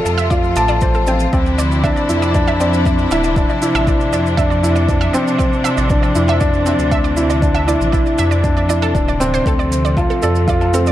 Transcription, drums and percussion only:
0.06 low woodblock, shaker
0.18 shaker
0.31 kick, shaker
0.44 shaker
0.56 shaker
0.68 low woodblock, shaker
0.81 kick, shaker
0.94 shaker
1.07 shaker
1.20 shaker
1.33 kick, shaker
1.46 shaker
1.59 shaker
1.71 shaker
1.84 kick, low woodblock, shaker
1.97 shaker
2.09 shaker
2.22 shaker
2.35 kick, shaker
2.48 low woodblock, shaker
2.60 shaker
2.74 shaker
2.85 kick, shaker
2.98 shaker
3.11 low woodblock, shaker
3.24 shaker
3.36 kick, shaker
3.49 shaker
3.62 shaker
3.75 low woodblock, shaker
3.87 kick, shaker
4.01 shaker
4.13 shaker
4.26 shaker
4.38 kick, low woodblock, shaker
4.51 shaker
4.64 shaker
4.76 shaker
4.89 kick, shaker
5.02 low woodblock, shaker
5.14 shaker
5.28 shaker
5.39 kick, shaker
5.53 shaker
5.65 low woodblock, shaker
5.78 shaker
5.90 kick, shaker
6.03 shaker
6.15 shaker
6.28 low woodblock, shaker
6.41 kick, shaker
6.54 shaker
6.66 shaker
6.79 shaker
6.92 kick, low woodblock, shaker
7.04 shaker
7.17 shaker
7.30 shaker
7.42 kick, shaker
7.55 low woodblock, shaker
7.68 shaker
7.81 shaker
7.93 kick, shaker
8.06 shaker
8.18 low woodblock, shaker
8.32 shaker
8.44 kick, shaker
8.57 shaker
8.70 shaker
8.83 low woodblock, shaker
8.95 kick, shaker
9.09 shaker
9.21 shaker
9.34 shaker
9.46 kick, shaker
9.60 shaker
9.72 shaker
9.85 shaker
9.97 kick, low woodblock, shaker
10.10 shaker
10.22 shaker
10.35 shaker
10.48 kick, shaker
10.61 low woodblock, shaker
10.74 shaker
10.87 shaker

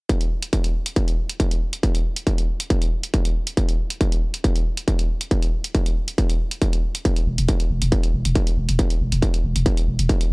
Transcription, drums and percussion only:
0.09 kick, closed hi-hat
0.21 closed hi-hat
0.42 closed hi-hat
0.53 kick, closed hi-hat
0.64 closed hi-hat
0.86 closed hi-hat
0.96 kick, closed hi-hat
1.08 closed hi-hat
1.29 closed hi-hat
1.40 kick, closed hi-hat
1.51 closed hi-hat
1.73 closed hi-hat
1.83 kick, closed hi-hat
1.95 closed hi-hat
2.16 closed hi-hat
2.27 kick, closed hi-hat
2.38 closed hi-hat
2.60 closed hi-hat
2.70 kick, closed hi-hat
2.82 closed hi-hat
3.03 closed hi-hat
3.14 kick, closed hi-hat
3.25 closed hi-hat
3.47 closed hi-hat
3.57 kick, closed hi-hat
3.69 closed hi-hat
3.90 closed hi-hat
4.01 kick, closed hi-hat
4.12 closed hi-hat
4.34 closed hi-hat
4.44 kick, closed hi-hat
4.56 closed hi-hat
4.77 closed hi-hat
4.88 kick, closed hi-hat
4.99 closed hi-hat
5.21 closed hi-hat
5.31 kick, closed hi-hat
5.42 closed hi-hat
5.64 closed hi-hat
5.75 kick, closed hi-hat
5.86 closed hi-hat
6.08 closed hi-hat
6.18 kick, closed hi-hat
6.30 closed hi-hat
6.51 closed hi-hat
6.62 kick, closed hi-hat
6.73 closed hi-hat
6.95 closed hi-hat
7.05 kick, closed hi-hat
7.16 closed hi-hat
7.38 closed hi-hat
7.49 kick, closed hi-hat
7.60 closed hi-hat
7.82 closed hi-hat
7.92 kick, closed hi-hat
8.03 closed hi-hat
8.25 closed hi-hat
8.35 kick, closed hi-hat
8.47 closed hi-hat
8.69 closed hi-hat
8.79 kick, closed hi-hat
8.90 closed hi-hat
9.12 closed hi-hat
9.22 kick, closed hi-hat
9.34 closed hi-hat
9.56 closed hi-hat
9.66 kick, closed hi-hat
9.77 closed hi-hat
9.99 closed hi-hat
10.09 kick, closed hi-hat
10.21 closed hi-hat

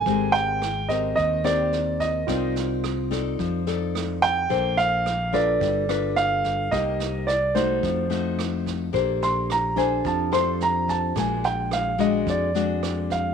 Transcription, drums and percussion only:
0.06 kick, snare
0.34 snare
0.62 cross-stick, snare
0.89 kick, snare
1.17 kick, snare
1.45 cross-stick, snare
1.73 snare
2.00 kick, snare
2.28 kick, cross-stick, snare
2.56 snare
2.84 cross-stick, snare
3.11 kick, snare
3.39 kick, snare
3.67 snare
3.95 cross-stick, snare
4.23 kick, snare
4.50 kick, snare
4.79 snare
5.06 cross-stick, snare
5.34 kick, snare
5.61 kick, snare
5.89 cross-stick, snare
6.17 snare
6.44 kick, snare
6.72 kick, cross-stick, snare
7.00 snare
7.28 cross-stick, snare
7.55 kick, snare
7.83 kick, snare
8.11 snare
8.39 cross-stick, snare
8.66 kick, snare
8.94 kick, snare
9.22 snare
9.50 cross-stick, snare
9.77 kick, snare
10.05 kick, snare
10.33 cross-stick, snare
10.61 snare
10.88 kick, snare
11.16 kick, cross-stick, snare
11.44 snare
11.71 cross-stick, snare
11.99 kick, snare
12.27 kick, snare
12.55 snare
12.83 cross-stick, snare
13.10 kick, snare

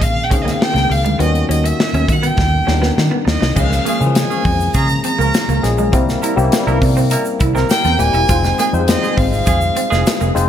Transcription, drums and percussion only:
0.02 kick, closed hi-hat
0.31 kick, closed hi-hat
0.48 snare, closed hi-hat
0.62 snare
0.76 snare, closed hi-hat
0.92 open hi-hat
1.06 closed hi-hat
1.20 closed hi-hat
1.35 closed hi-hat
1.51 closed hi-hat
1.66 closed hi-hat
1.80 snare
1.94 closed hi-hat
2.08 kick, closed hi-hat
2.23 closed hi-hat
2.38 kick, snare
2.68 snare
2.83 snare
2.98 snare
3.28 snare
3.42 snare
3.56 kick, crash, shaker
3.72 snare, shaker
3.86 closed hi-hat, shaker
4.01 shaker
4.15 snare, closed hi-hat, shaker
4.31 shaker
4.45 kick, open hi-hat
4.60 shaker
4.74 kick, closed hi-hat, shaker
4.89 shaker
5.04 closed hi-hat, shaker
5.21 shaker
5.34 snare, closed hi-hat, shaker
5.49 shaker
5.64 snare, closed hi-hat, shaker
5.78 shaker
5.93 kick, closed hi-hat, shaker
6.09 snare, shaker
6.23 closed hi-hat, shaker
6.38 shaker
6.52 snare, closed hi-hat, shaker
6.68 shaker
6.82 kick, open hi-hat
6.97 shaker
7.10 closed hi-hat, shaker
7.25 shaker
7.40 kick, closed hi-hat, shaker
7.56 snare, shaker
7.69 snare, closed hi-hat, shaker
7.84 snare, shaker
8.00 closed hi-hat, shaker
8.14 shaker
8.29 kick, closed hi-hat, shaker
8.44 snare, shaker
8.58 closed hi-hat, shaker
8.74 shaker
8.88 snare, closed hi-hat, shaker
9.03 shaker
9.18 kick, open hi-hat
9.33 shaker
9.46 kick, closed hi-hat, shaker
9.61 shaker
9.76 closed hi-hat, shaker
9.92 snare, shaker
10.06 snare, closed hi-hat, shaker
10.21 shaker
10.36 closed hi-hat, shaker

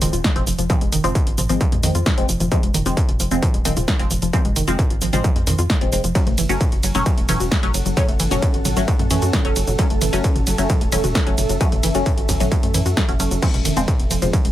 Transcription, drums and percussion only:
0.02 mid tom, open hi-hat, shaker
0.13 closed hi-hat, shaker
0.24 kick, snare, closed hi-hat, shaker
0.36 closed hi-hat, mid tom
0.47 open hi-hat, shaker
0.59 closed hi-hat, shaker
0.70 kick, closed hi-hat, mid tom, shaker
0.81 closed hi-hat
0.92 open hi-hat, shaker
1.04 closed hi-hat, mid tom, shaker
1.15 kick, closed hi-hat, shaker
1.27 closed hi-hat
1.38 mid tom, open hi-hat, shaker
1.49 closed hi-hat, shaker
1.61 kick, closed hi-hat, shaker
1.72 closed hi-hat, mid tom
1.83 open hi-hat, shaker
1.95 closed hi-hat, shaker
2.06 kick, snare, closed hi-hat, mid tom, shaker
2.18 closed hi-hat
2.29 open hi-hat, shaker
2.40 closed hi-hat, mid tom, shaker
2.52 kick, closed hi-hat, shaker
2.63 closed hi-hat
2.74 mid tom, open hi-hat, shaker
2.86 closed hi-hat, shaker
2.97 kick, closed hi-hat, shaker
3.09 closed hi-hat, mid tom
3.20 open hi-hat, shaker
3.31 closed hi-hat, shaker
3.42 kick, closed hi-hat, mid tom, shaker
3.54 closed hi-hat
3.65 open hi-hat, shaker
3.77 closed hi-hat, mid tom, shaker
3.88 kick, snare, closed hi-hat, shaker
3.99 closed hi-hat
4.11 mid tom, open hi-hat, shaker
4.22 closed hi-hat, shaker
4.33 kick, closed hi-hat, shaker
4.45 closed hi-hat, mid tom
4.56 open hi-hat, shaker
4.68 closed hi-hat, shaker
4.79 kick, closed hi-hat, mid tom, shaker
4.90 closed hi-hat
5.02 open hi-hat, shaker
5.13 closed hi-hat, mid tom, shaker
5.24 kick, closed hi-hat, shaker
5.36 closed hi-hat
5.47 mid tom, open hi-hat, shaker
5.59 closed hi-hat, shaker
5.70 kick, snare, closed hi-hat, shaker
5.81 closed hi-hat, mid tom
5.92 open hi-hat, shaker
6.04 closed hi-hat, shaker
6.15 kick, closed hi-hat, ride, shaker
6.27 closed hi-hat, mid tom
6.38 open hi-hat, ride, shaker
6.49 closed hi-hat, shaker
6.61 kick, closed hi-hat, mid tom, ride, shaker
6.72 closed hi-hat
6.83 open hi-hat, ride, shaker
6.95 closed hi-hat, mid tom, shaker
7.06 kick, closed hi-hat, ride, shaker
7.18 closed hi-hat
7.29 mid tom, open hi-hat, ride, shaker
7.40 closed hi-hat, shaker
7.51 kick, snare, closed hi-hat, ride, shaker
7.63 closed hi-hat, mid tom
7.74 open hi-hat, ride, shaker
7.86 closed hi-hat, shaker
7.97 kick, closed hi-hat, mid tom, ride, shaker
8.08 closed hi-hat
8.20 open hi-hat, ride, shaker
8.31 closed hi-hat, mid tom, shaker
8.42 kick, closed hi-hat, ride, shaker
8.54 closed hi-hat
8.65 mid tom, open hi-hat, ride, shaker
8.77 closed hi-hat, shaker
8.88 kick, closed hi-hat, ride, shaker
8.99 closed hi-hat, mid tom
9.11 open hi-hat, ride, shaker
9.22 closed hi-hat, shaker
9.33 kick, snare, closed hi-hat, mid tom, ride, shaker
9.45 closed hi-hat
9.56 open hi-hat, ride, shaker
9.67 closed hi-hat, mid tom, shaker
9.79 kick, closed hi-hat, ride, shaker
9.90 closed hi-hat
10.01 mid tom, open hi-hat, ride, shaker
10.13 closed hi-hat, shaker
10.24 kick, closed hi-hat, ride, shaker
10.36 closed hi-hat, mid tom
10.47 open hi-hat, ride, shaker
10.58 closed hi-hat, shaker
10.70 kick, closed hi-hat, mid tom, ride, shaker
10.81 closed hi-hat
10.92 open hi-hat, ride, shaker
11.04 closed hi-hat, mid tom, shaker
11.15 kick, snare, closed hi-hat, ride, shaker
11.27 closed hi-hat
11.38 mid tom, open hi-hat, ride, shaker
11.49 closed hi-hat, shaker
11.61 kick, closed hi-hat, ride, shaker
11.72 closed hi-hat, mid tom
11.83 open hi-hat, ride, shaker
11.95 closed hi-hat, shaker
12.06 kick, closed hi-hat, mid tom, ride, shaker
12.18 closed hi-hat
12.29 kick, open hi-hat, ride, shaker
12.40 closed hi-hat, mid tom, shaker
12.52 kick, closed hi-hat, ride, shaker
12.63 closed hi-hat
12.74 mid tom, open hi-hat, ride, shaker
12.86 closed hi-hat, shaker
12.97 kick, snare, closed hi-hat, ride, shaker
13.09 closed hi-hat, mid tom
13.20 open hi-hat, ride, shaker
13.31 closed hi-hat, shaker
13.42 kick, closed hi-hat, crash, ride, shaker
13.54 closed hi-hat, mid tom
13.65 open hi-hat, ride, shaker
13.77 closed hi-hat, shaker
13.88 kick, closed hi-hat, mid tom, ride, shaker
13.99 closed hi-hat
14.11 open hi-hat, ride, shaker
14.22 closed hi-hat, mid tom, shaker
14.33 kick, closed hi-hat, ride, shaker
14.45 closed hi-hat

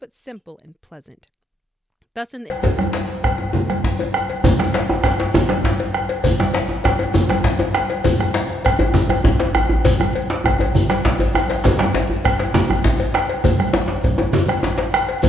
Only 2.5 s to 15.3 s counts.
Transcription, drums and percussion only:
2.63 bombo low, cowbell, djembe slap, high conga, djembe bass, low conga
2.78 bombo rim, djembe slap, high conga, djembe tone
2.93 cowbell, djembe slap, high conga
3.08 bombo rim, djembe slap
3.23 bombo rim, bombo low, cowbell, djembe slap
3.38 djembe tone, high conga
3.53 high conga, djembe bass, low conga
3.70 bombo rim, cowbell, high conga
3.84 bombo low, djembe slap
3.99 cowbell, djembe slap, djembe tone
4.14 bombo rim, djembe slap
4.30 cowbell, djembe slap, high conga
4.44 bombo low, cowbell, djembe tone, low conga, djembe bass, shekere
4.59 bombo rim, djembe slap, high conga, djembe tone
4.74 cowbell, djembe slap, high conga
4.89 bombo rim, djembe tone
5.04 bombo rim, bombo low, cowbell, djembe slap, shekere
5.20 cowbell, djembe slap, djembe tone
5.34 djembe tone, djembe bass, low conga, shekere
5.49 bombo rim, cowbell, djembe slap, high conga
5.64 bombo rim, bombo low, djembe slap, shekere
5.80 cowbell, djembe tone
5.94 bombo rim
6.09 cowbell, djembe slap
6.24 bombo low, cowbell, djembe tone, djembe bass, low conga, shekere
6.39 bombo rim, djembe slap, djembe tone, high conga
6.54 cowbell, djembe slap, high conga
6.69 bombo rim, djembe tone
6.84 bombo rim, bombo low, cowbell, djembe slap, shekere
6.99 cowbell, djembe tone
7.14 djembe tone, djembe bass, low conga, shekere
7.29 bombo rim, cowbell, djembe slap, high conga
7.44 bombo rim, bombo low, djembe slap, shekere
7.59 cowbell, djembe tone
7.74 bombo rim, djembe slap, high conga
7.90 cowbell, djembe slap
8.04 bombo low, cowbell, low conga, djembe bass, shekere
8.19 bombo rim, high conga, djembe tone
8.34 cowbell, djembe slap, high conga
8.50 bombo rim
8.65 bombo rim, bombo low, cowbell, shekere
8.79 cowbell, djembe tone, djembe bass
8.94 djembe slap, low conga, djembe bass, shekere
9.09 bombo rim, cowbell, high conga, djembe bass
9.24 bombo rim, bombo low, djembe slap, djembe bass, shekere
9.40 cowbell, djembe slap, djembe tone
9.55 bombo rim, high conga, djembe bass
9.69 djembe bass
9.84 bombo low, cowbell, djembe slap, djembe bass, low conga, shekere
9.99 bombo rim, djembe tone, high conga, djembe bass
10.15 cowbell, high conga
10.30 djembe slap
10.44 bombo rim, bombo low, cowbell, djembe bass
10.59 cowbell, djembe slap, djembe tone, djembe bass
10.75 low conga, djembe bass, shekere
10.90 bombo rim, cowbell, djembe slap, high conga, shekere
11.05 bombo low, djembe slap
11.19 cowbell, djembe bass, shekere
11.35 bombo rim, djembe slap, djembe bass, shekere
11.50 bombo rim, cowbell, djembe slap, high conga, shekere
11.64 bombo low, cowbell, djembe slap, djembe bass, low conga, shekere
11.79 bombo rim, djembe slap, djembe tone, high conga
11.94 cowbell, djembe slap, high conga, djembe bass
12.10 bombo rim, djembe bass
12.24 bombo rim, bombo low, cowbell, shekere
12.39 cowbell, djembe slap, djembe tone
12.54 djembe slap, low conga, djembe bass, shekere
12.69 bombo rim, high conga, djembe bass
12.84 bombo rim, bombo low, djembe slap, djembe bass, shekere
12.98 cowbell, djembe tone
13.14 bombo rim, djembe slap, high conga
13.29 cowbell, djembe slap
13.44 bombo low, cowbell, djembe bass, low conga, shekere
13.59 bombo rim, djembe slap, high conga
13.73 cowbell, djembe slap, djembe tone, high conga
13.88 bombo rim, djembe slap
14.03 bombo low, cowbell, shekere
14.18 cowbell, djembe tone
14.33 djembe slap, low conga, djembe bass, shekere
14.48 bombo rim, cowbell, high conga
14.63 bombo rim, djembe slap, djembe tone, shekere
14.78 cowbell, djembe slap, djembe tone
14.94 bombo rim, high conga
15.09 cowbell, djembe slap
15.23 bombo low, cowbell, djembe bass, low conga, shekere

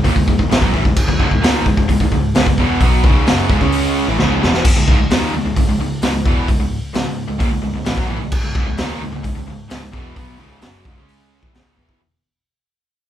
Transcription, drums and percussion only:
0.05 kick, open hi-hat
0.16 kick
0.28 kick
0.39 kick
0.52 snare, open hi-hat
0.62 kick
0.74 kick
0.85 kick
0.96 kick, crash
1.08 kick
1.20 kick
1.31 kick
1.43 snare, open hi-hat
1.66 kick
1.77 kick
1.89 kick, open hi-hat
2.00 kick
2.12 kick
2.35 snare, open hi-hat
2.46 kick, snare
2.58 kick
2.80 kick, open hi-hat
3.04 kick
3.27 snare, open hi-hat
3.50 kick
3.61 kick
3.72 open hi-hat
4.19 snare
4.43 snare
4.54 snare
4.65 kick, crash
4.88 kick
5.11 snare, open hi-hat
5.57 kick, open hi-hat
6.02 snare, open hi-hat
6.16 snare
6.26 kick
6.48 kick, open hi-hat
6.95 snare, open hi-hat
7.40 kick, open hi-hat
7.85 snare, open hi-hat
7.97 kick, snare
8.32 kick, crash
8.55 kick
8.78 snare, open hi-hat
9.24 kick, open hi-hat
9.70 snare, open hi-hat
9.93 kick
10.16 kick, open hi-hat
10.62 snare, open hi-hat
10.85 kick
11.09 open hi-hat
11.43 kick
11.55 snare, open hi-hat
11.77 kick
11.89 kick

